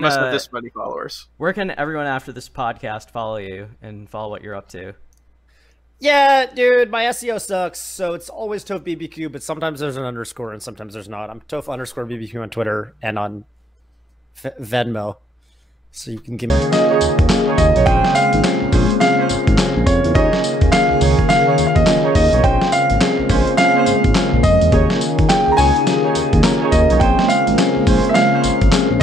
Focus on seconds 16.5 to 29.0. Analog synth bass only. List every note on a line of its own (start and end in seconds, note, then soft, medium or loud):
17.01 17.08 D#2 soft
17.19 17.27 D#2 medium
17.58 17.72 D#2 medium
17.76 17.84 B1 medium
17.87 18.01 A#1 loud
18.33 18.42 G#1 medium
18.62 18.66 A#1 soft
18.73 18.86 A#1 medium
19.30 19.37 G#1 soft
19.48 19.56 G#1 medium
19.76 19.84 A#1 medium
19.87 20.01 F2 medium
20.04 20.13 E2 medium
20.15 20.29 D#2 loud
20.62 20.70 D#2 medium
20.90 20.95 C#2 soft
21.01 21.15 C#2 medium
21.58 21.65 D#2 medium
21.76 21.84 D#2 medium
22.15 22.29 D#2 medium
22.33 22.41 B1 medium
22.44 22.58 A#1 loud
22.90 22.99 G#1 medium
23.19 23.23 A#1 soft
23.30 23.44 A#1 loud
23.87 23.94 G#1 soft
24.04 24.13 G#1 loud
24.33 24.41 A#1 medium
24.44 24.58 F2 medium
24.62 24.70 E2 medium
24.72 24.86 D#2 loud
25.19 25.27 D#2 medium
25.47 25.52 C#2 soft
25.58 25.72 C#2 medium
26.16 26.23 D#2 medium
26.33 26.42 D#2 medium
26.72 26.86 D#2 medium
26.90 26.99 B1 medium
27.01 27.15 A#1 loud
27.47 27.56 G#1 medium
27.76 27.80 A#1 soft
27.87 28.01 A#1 medium
28.44 28.51 G#1 medium
28.62 28.70 G#1 medium
28.90 28.99 A#1 medium